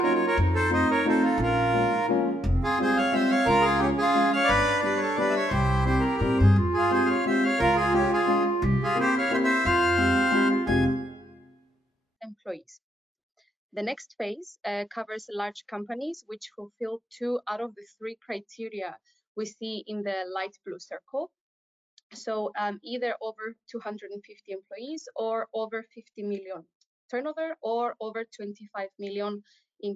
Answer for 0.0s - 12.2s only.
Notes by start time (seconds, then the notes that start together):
Already playing: F4
0.03 F#3 A#3 C#4 D#4 A#4 C#5
0.15 C#5
0.27 A#4 C#5
0.37 F2 D#4
0.55 A4 C5
0.70 F3 A3 C4 D#4 C5
0.74 D#5
0.91 A#4 C#5
1.05 F3 A3 C4 D#4 A4 C5
1.22 F4 A4
1.38 A#1 C#4 F4
1.43 A#4
1.73 F3 G#3 A#3 C#4 F4
1.93 D#4
2.08 F3 G#3 A#3 C#4
2.44 F1 C4
2.63 F4 G#4
2.78 G3 G#3 C4 F4
2.82 G#4 C5
2.97 C#5 F5
3.12 G3 G#3 C4 F4 C5 E5
3.30 C#5 F5
3.46 C#2 C#4 F4 A#4
3.61 F4 G#4
3.79 F3 G#3 C#4 G4
3.83 F4
3.98 F4 G#4
4.13 F3 G#3 C#4 F4
4.32 C#5 F5
4.44 D5
4.48 G1 D4 B4
4.80 G3 B3 D4 D5
4.84 G4 B4
4.97 C#5
5.02 A4
5.16 G3 B3 D4 G4 B4 D5
5.30 E5
5.37 C#5
5.48 C2 E4 C5
5.53 G4
5.85 G3 C4 E4 G4 C5
6.00 A#4
6.05 G4
6.17 A#2 G3 A#4
6.21 C4 E4 G4
6.38 G2 C5
6.42 G#4
6.56 F2 F4
6.74 F4 G#4
6.90 G#3 C4 F4 G4 G#4 C5
7.06 F5
7.10 C#5
7.25 G#3 C4 F4 G4 E5
7.29 C5
7.43 C#5 F5
7.59 C#2 F4 A#4
7.76 F4 G#4
7.93 G#3 C#4 F4 G4 G#4
8.13 F4 G#4
8.26 G#3 C#4 F4 G#4
8.62 C2 G4
8.83 F4 G#4
8.95 A#3 C4 E4 G4
8.99 E4 G4 C5
9.18 C#5 F5
9.30 A#3 C4 E4 G4 C5 E5
9.44 C5 E5
9.65 F2 F4 C5 F5
9.97 G#3 C4 F4 G4
10.31 G#3 C4 E4 F4 G4
10.49 F4
10.66 F1 G#3 C4 F4 G4 G#4 G#5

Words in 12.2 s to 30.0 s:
employees. The next phase uh, covers large companies which fulfill two out of the three criteria we see in the light blue circle. So um, either over 250 employees or over 50 million turnover or over 25 million in